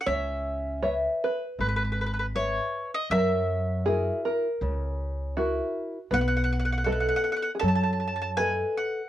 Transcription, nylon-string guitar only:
X:1
M:4/4
L:1/8
Q:"Swing" 1/4=79
K:C#m
V:1 name="Nylon-string guitar"
C2 [Bce]2 G,2 [Bce]2 | F,2 [EF^A]2 C,2 [EFA]2 | B,2 [ABd]2 F,2 [ABd]2 |]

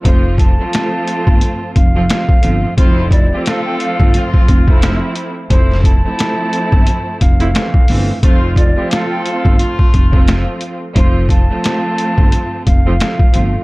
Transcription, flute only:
X:1
M:4/4
L:1/16
Q:"Swing 16ths" 1/4=88
K:F
V:1 name="Flute"
c2 a8 f6 | c2 d2 f g f3 z6 z | c2 a8 f6 | c2 d2 f g f3 z6 z |
c2 a8 f6 |]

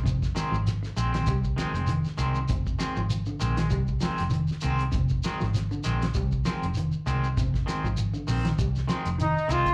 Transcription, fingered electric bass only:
X:1
M:4/4
L:1/16
Q:"Swing 16ths" 1/4=99
K:Fdor
V:1 name="Fingered electric bass" clef=bass
F,,,2 z A,,,2 z B,,,2 C,,2 z F,,,2 z C,,2 | F,,,2 z A,,,2 z B,,,2 C,,2 z F,,,2 z C,,2 | F,,,2 z A,,,2 z B,,,2 C,,2 z F,,,2 z C,,2 | F,,,2 z A,,,2 z B,,,2 C,,2 z F,,,2 z C,,2 |]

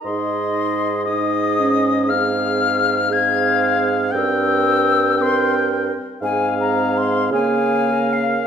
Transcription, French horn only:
X:1
M:6/8
L:1/16
Q:3/8=58
K:Ab
V:1 name="French horn"
E6 E3 D3 | [K:Fm] C6 C6 | C6 C4 z2 | C6 B,6 |]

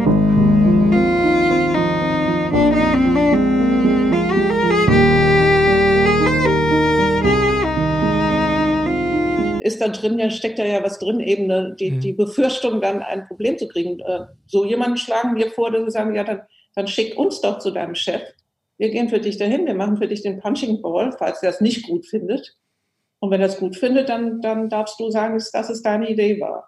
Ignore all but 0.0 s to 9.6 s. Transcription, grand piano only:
X:1
M:3/4
L:1/8
Q:1/4=75
K:Eb
V:1 name="Grand piano" clef=bass
(3A,,, E,, F, (3C E C (3F, C F, | (3B,,, F,, F, (3A, B, A, (3F, A, F, | (3[E,,,E,,] B,, E, (3G, B, E (3G E G, | (3C,, C, E, (3A, C E (3C E A, |]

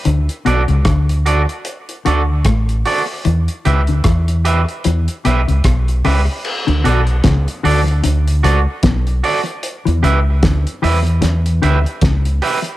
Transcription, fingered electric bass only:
X:1
M:4/4
L:1/16
Q:"Swing 16ths" 1/4=75
K:D
V:1 name="Fingered electric bass" clef=bass
D,, z B,,, C,, D,,3 z3 D,,2 A,,,2 z2 | E,, z C,, D,, E,,3 z E,, z B,,, C,, B,,,2 C,, z | z D,, B,,,2 C,, z D,,2 D,,2 C,, z B,,,2 z2 | z E,, C,,2 D,, z E,,2 E,,2 D,, z C,,2 z2 |]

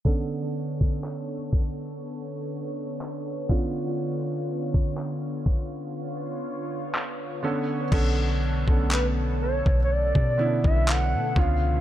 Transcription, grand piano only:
X:1
M:4/4
L:1/16
Q:"Swing 16ths" 1/4=61
K:C#phr
V:1 name="Grand piano"
[D,B,CA]4- [D,B,CA] z8 z [D,B,C^E]2- | [D,B,C^E]4 z8 z2 [D,B,CA]2 | [D,B,CA]2 z [D,B,CA]4 z3 [D,B,CE]4 [D,B,C^E]2 |]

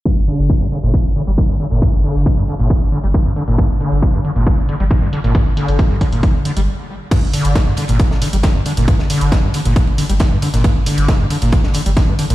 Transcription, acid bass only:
X:1
M:4/4
L:1/16
Q:1/4=136
K:Gm
V:1 name="Acid bass" clef=bass
G,, z D,2 B,, G,, D, B,, z2 D, G, B,, G,, D, B,, | G,, z D,2 B,, G,, D, B,, z2 D, G, B,, G,, D, B,, | G,, z D,2 B,, G,, D, B,, z2 D, G, B,, G,, D, B,, | G,, z D,2 B,, G,, D, B,, z2 D, G, z4 |
G,, z D,2 B,, G,, D, B,, z2 D, G, B,, G,, D, B,, | G,, z D,2 B,, G,, D, B,, z2 D, G, B,, G,, D, B,, | G,, z D,2 B,, G,, D, B,, z2 D, G, B,, G,, D, B,, |]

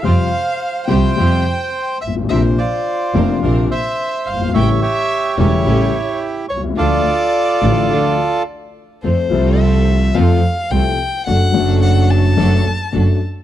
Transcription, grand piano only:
X:1
M:4/4
L:1/16
Q:1/4=107
K:Dm
V:1 name="Grand piano" clef=bass
[F,,C,F,G,F]2 z4 [C,,C,F,G,F]2 [F,,C,F,G,F]2 z4 z/2 G,,,/2 ^G,,,/2 A,,,/2 | [B,,,B,,C,F,B,D]2 z4 [F,,,F,,C,F,B,D]2 [B,,,B,,C,F,B,D]2 z4 z/2 ^F,,,/2 G,,,/2 ^G,,,/2 | [A,,,A,,^C,G,A,E]2 z4 [E,,,E,,C,G,A,E]2 [A,,,A,,C,G,A,E]2 z4 z/2 =B,,,/2 =C,,/2 ^C,,/2 | [D,,D,F,A,F]2 z4 [A,,,A,,D,F,A,F]2 [D,,D,F,A,F]2 z6 |
[K:F] [F,,F,A,CA]2 [C,,C,F,A,CA]6 [F,,F,A,CA]2 z2 [C,,C,F,A,CA]2 z2 | [^F,,^F,A,DA]2 [F,,F,A,DA]6 [F,,F,A,DA]2 z2 [F,,F,A,DA]2 z2 |]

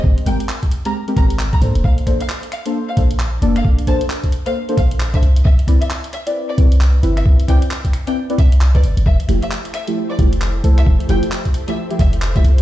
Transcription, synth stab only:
X:1
M:4/4
L:1/16
Q:"Swing 16ths" 1/4=133
K:F
V:1 name="Synth stab"
[_A,CGc]2 [A,CGB] z4 [A,CGB] z [A,CGB] [A,CGB] z3 [B,D=Ac]2- | [B,DAc]2 [B,DAc] z4 [B,DAc]3 [B,DAc] z3 [B,DAd]2- | [B,DAd]2 [B,DAc] z4 [B,DAc] z [B,DAc] z3 [B,DAc] z2 | z2 [CE=Bd] z4 [CEBd]3 [CEBd] z3 [CEBe]2- |
[CE=Be]2 [CEBd] z4 [CEBd] z [CEBd] z3 [CEBd] z2 | z2 [F,A,EG] z4 [F,A,EG]3 [F,A,EG] z3 [F,A,EA]2- | [F,A,EA]2 [F,A,EG] z4 [F,A,EG] z [F,A,EG] z3 [F,A,EG] z2 |]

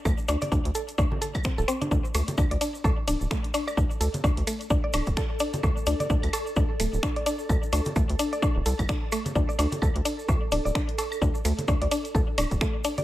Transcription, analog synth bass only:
X:1
M:4/4
L:1/16
Q:"Swing 16ths" 1/4=129
K:C
V:1 name="Analog synth bass" clef=bass
D,, z D,, z D,, D,, z2 D,, z4 D,,, z2 | D,, z D,, z D,, D,, z2 D,, z D,,, D,,, z4 | D,, z D,, z D,, D,, z2 D,, z D,,, D,,, z4 | D,, z D,, z D,, D,, z2 D,, z D,,, D,,, z4 |
D,, z D,, z D,, D,, z3 D,,, C,, C,, z4 | D,, z D,, z D,, D,, z2 D,, z D,,, D,,, z4 | D,, z D,, z D,, D,, z2 D,, z D,,, D,,, z4 |]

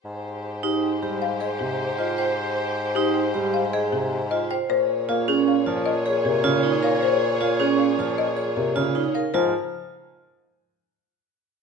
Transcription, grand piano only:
X:1
M:6/4
L:1/8
Q:1/4=155
K:Ab
V:1 name="Grand piano" clef=bass
z4 z G, z2 C, z3 | z4 z G, z2 C, z3 | z2 B, z2 F, z2 C, D, z2 | z2 B, z2 F, z2 C, D, z2 |
F, z8 z3 |]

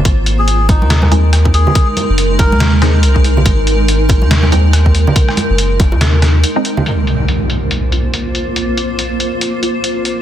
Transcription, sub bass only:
X:1
M:4/4
L:1/16
Q:"Swing 16ths" 1/4=141
K:Abmix
V:1 name="Sub bass" clef=bass
A,,,6- A,,, E,,8 z | z3 G,,,4 E,,4- E,, C,,4 | A,,,6- A,,, E,,8 z | z3 G,,,4 E,,4- E,, z4 |
z16 | z16 |]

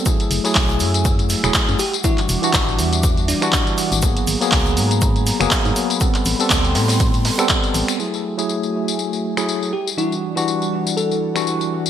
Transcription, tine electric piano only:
X:1
M:4/4
L:1/16
Q:"Swing 16ths" 1/4=121
K:E
V:1 name="Tine electric piano"
[F,A,EG]3 [F,A,EG]8 [F,A,EG]3 z2 | [E,=G,=DF]3 [E,G,DF]8 [E,G,DF]4- [E,G,DF] | [F,^A,B,G]3 [F,A,B,G]8 [F,A,B,G]4- [F,A,B,G] | [=G,B,=CA]3 [G,B,CA]8 [G,B,CA]4- [G,B,CA] |
[F,A,EG]3 [F,A,EG]8 [F,A,EG]3 z2 | [E,=G,=DF]3 [E,G,DF]8 [E,G,DF]4- [E,G,DF] |]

